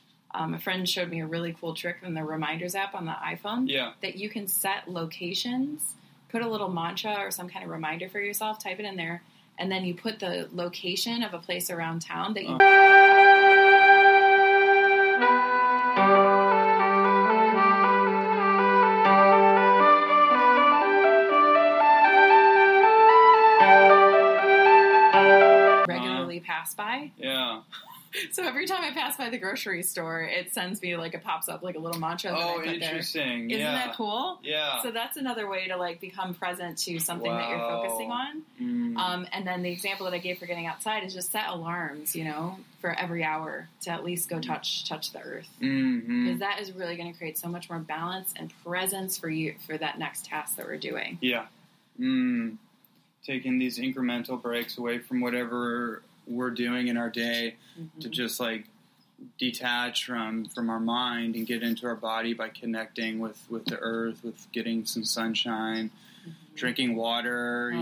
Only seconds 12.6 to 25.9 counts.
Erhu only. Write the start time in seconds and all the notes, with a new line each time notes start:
Already playing: G5
15.21 B4
15.98 G4
16.15 D5
16.24 B4
16.52 A4
16.79 G4
17.04 B4
17.30 A4
17.55 G4
17.83 B4
18.07 A4
18.33 G4
18.58 B4
18.83 A4
19.06 G4
19.31 A4
19.57 B4
19.80 D5
20.08 D5
20.35 B4
20.57 D5
20.73 A5
20.82 G5
21.04 E5
21.30 D5
21.55 E5
21.80 A5
22.04 G5
22.30 A5
22.56 G5
22.83 A5
23.09 B5
23.33 A5
23.63 G5
23.89 D5
24.13 E5
24.38 G5
24.66 A5
24.92 A5
25.17 G5
25.41 E5
25.67 D5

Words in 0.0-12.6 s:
Um, a friend showed me a really cool trick in the reminders app on the iPhone Yeah. that you can set locations, put a little mantra or some kind of reminder for yourself, type it in there, and then you put the location of a place around town that you Uh-huh.